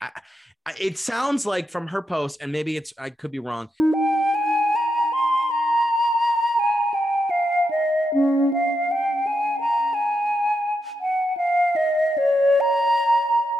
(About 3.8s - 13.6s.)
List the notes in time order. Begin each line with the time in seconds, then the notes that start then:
Already playing: D#4
3.93 G5
4.35 G#5
4.76 A#5
5.13 C6
5.51 A#5
6.59 G#5
6.94 G5
7.30 F5
7.71 D#5
8.14 C#4
8.53 F5
8.91 G5
9.27 G#5
9.60 A#5
9.94 G#5
11.01 F#5
11.37 F5
11.76 D#5
12.18 C#5
12.61 A#5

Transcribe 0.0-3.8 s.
I, I, it sounds like from her post, and maybe it's I could be wrong.